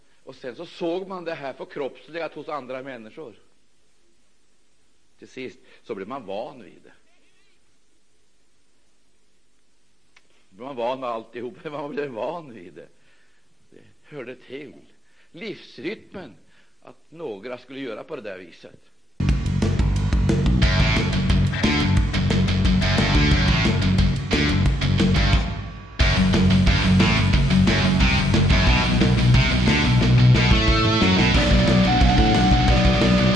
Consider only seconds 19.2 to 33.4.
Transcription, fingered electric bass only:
19.45 19.61 F#1 medium
19.62 19.78 F#1 medium
19.79 20.11 G1 medium
20.13 20.44 F#1 medium
20.46 20.62 B1 medium
20.63 20.79 F#1 medium
20.80 20.95 A1 medium
20.97 21.12 F#1 medium
21.14 21.29 F#1 medium
21.30 21.46 F#1 medium
21.64 21.80 D2 medium
21.80 21.96 F#1 medium
22.15 22.30 F#1 medium
22.31 22.47 F#1 medium
22.48 22.64 F#1 medium
22.65 22.80 F#1 medium
22.83 22.98 F#1 loud
23.00 23.15 G1 medium
23.15 23.31 D2 medium
23.32 23.47 F#1 loud
23.49 23.64 A1 medium
23.67 23.82 F#1 medium
23.84 23.98 F#1 medium
23.99 24.14 F#1 medium
24.33 24.48 D2 medium
24.50 24.65 F#1 medium
24.83 24.99 F#1 medium
25.00 25.16 F#1 medium
25.17 25.32 G1 medium
26.00 26.16 F#1 loud
26.17 26.33 F#1 medium
26.35 26.50 F#1 medium
26.51 26.66 F#1 medium
26.67 26.83 G1 medium
26.85 27.00 F#1 medium
27.01 27.17 A1 loud
27.17 27.33 F#1 medium
27.34 27.49 F#1 medium
27.51 27.66 F#1 medium
27.67 27.83 F#1 medium
27.83 27.99 F#1 medium
28.01 28.17 C2 loud
28.18 28.33 F#1 medium
28.35 28.50 F#1 medium
28.51 28.66 F#1 loud
28.67 28.83 B1 loud
28.84 29.00 B1 medium
29.01 29.16 B1 medium
29.17 29.33 B1 medium
29.35 29.50 C2 loud
29.51 29.67 B1 medium
29.68 29.83 D2 loud
29.85 30.01 B1 medium
30.02 30.17 B1 medium
30.17 30.33 B1 medium
30.35 30.50 B1 medium
30.51 30.98 A2 medium
31.02 31.17 F#2 loud
31.19 31.34 B1 loud
31.35 31.48 B1 loud
31.51 31.65 B1 medium
31.68 31.82 B1 medium
31.85 31.99 B1 medium
32.01 32.15 B1 medium
32.18 32.32 A2 medium
32.36 32.49 B1 loud
32.51 32.65 B1 loud
32.68 32.95 B1 loud
33.02 33.16 B1 medium
33.19 33.32 B1 loud

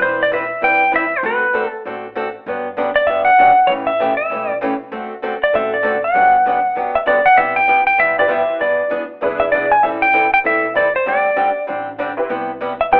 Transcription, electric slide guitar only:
0.02 0.21 C5 loud
0.23 0.33 D5 loud
0.34 0.64 E5 medium
0.64 0.92 G5 loud
0.96 1.14 E5 medium
1.14 1.25 C5 medium
1.26 1.69 B4 medium
1.69 1.82 A4 medium
2.96 3.08 D5 medium
3.07 3.24 E5 medium
3.25 3.70 F#5 loud
3.67 3.73 C#5 medium
3.87 4.16 E5 loud
4.17 4.58 E5 medium
5.44 5.55 D5 medium
5.55 5.74 E5 medium
5.74 6.05 D5 medium
6.04 6.95 F#5 medium
6.95 7.00 E5 medium
7.07 7.27 D5 medium
7.26 7.38 F#5 medium
7.38 7.57 E5 loud
7.56 7.86 G5 loud
7.87 7.99 G5 medium
8.00 8.19 E5 medium
8.19 8.31 D5 medium
8.32 8.63 E5 medium
8.61 8.90 D5 medium
9.40 9.45 E5 medium
9.52 9.72 D5 medium
9.72 9.84 G#5 loud
9.83 9.88 E5 loud
10.02 10.32 G5 loud
10.34 10.39 G5 loud
10.46 10.76 E5 medium
10.77 10.95 D5 medium
10.96 11.08 C5 medium
11.08 11.65 D5 medium
12.81 12.86 E5 medium
12.93 13.00 G5 medium

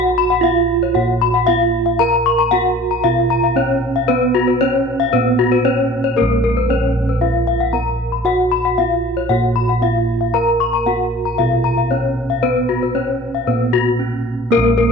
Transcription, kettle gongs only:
0.00 0.93 A#1 medium
0.00 1.43 F#4 medium
0.43 0.51 B3 soft
0.95 2.48 A#2 medium
1.48 1.56 B3 medium
2.00 3.52 A#4 medium
2.52 2.60 B3 soft
3.04 4.56 B2 medium
3.56 3.64 B3 soft
4.08 5.61 B4 medium
4.61 4.69 B3 soft
5.13 6.65 A#2 medium
5.64 5.72 B3 soft
6.17 7.69 A#4 medium
6.22 9.28 A#1 loud
6.69 6.77 B3 soft
7.73 7.81 B3 soft
8.25 9.78 F#4 medium
8.78 8.86 B3 soft
9.30 10.82 A#2 medium
9.82 9.90 B3 soft
10.34 11.87 A#4 medium
10.86 10.94 B3 soft
11.39 12.91 B2 medium
11.91 11.99 B3 soft
12.43 13.95 B4 medium
12.95 13.03 B3 soft
13.47 14.91 A#2 medium
14.00 14.08 B3 soft
14.52 14.91 A#4 medium
14.57 14.91 A#1 loud

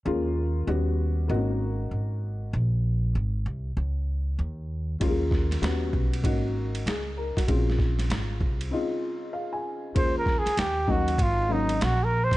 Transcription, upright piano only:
0.05 0.67 G#3 medium
0.05 0.68 A#3 medium
0.05 0.66 C#4 medium
0.05 0.68 F4 medium
0.67 1.29 G3 medium
0.67 1.29 B3 medium
0.67 1.30 C#4 medium
0.67 1.29 F#4 medium
1.28 2.50 A#3 medium
1.28 1.37 C4 soft
1.28 2.51 D#4 medium
1.28 2.51 F#4 medium
1.35 2.54 C#4 medium
5.00 5.09 G3 medium
5.00 5.62 A#3 medium
5.00 5.61 C#4 medium
5.00 5.63 F4 medium
5.07 5.66 G#3 medium
5.62 6.24 G3 medium
5.62 6.24 B3 medium
5.62 6.22 C#4 medium
5.62 6.24 F#4 medium
6.23 7.45 A#3 medium
6.23 7.45 C#4 medium
6.23 7.46 D#4 medium
6.23 6.86 F#4 medium
6.87 7.16 G#4 medium
7.17 7.36 A#4 medium
7.37 7.66 F#4 medium
7.47 8.69 G#3 medium
7.47 8.69 C4 medium
7.47 8.70 C#4 medium
7.47 8.70 F4 medium
8.71 9.93 C#3 medium
8.71 9.93 G#3 medium
8.71 9.93 C4 medium
8.71 9.93 D#4 medium
8.71 9.94 F4 medium
9.33 9.52 F5 medium
9.53 9.92 G#5 medium
9.94 10.42 G#3 medium
9.94 10.42 A#3 medium
9.94 10.42 C#4 medium
9.94 10.42 F4 medium
10.87 11.12 F#3 medium
10.87 11.12 A#3 medium
10.87 11.12 C#4 medium
10.87 11.13 D#4 medium
11.49 11.89 F#3 medium
11.49 11.89 A#3 medium
11.49 11.89 C#4 medium
11.49 11.89 D#4 medium

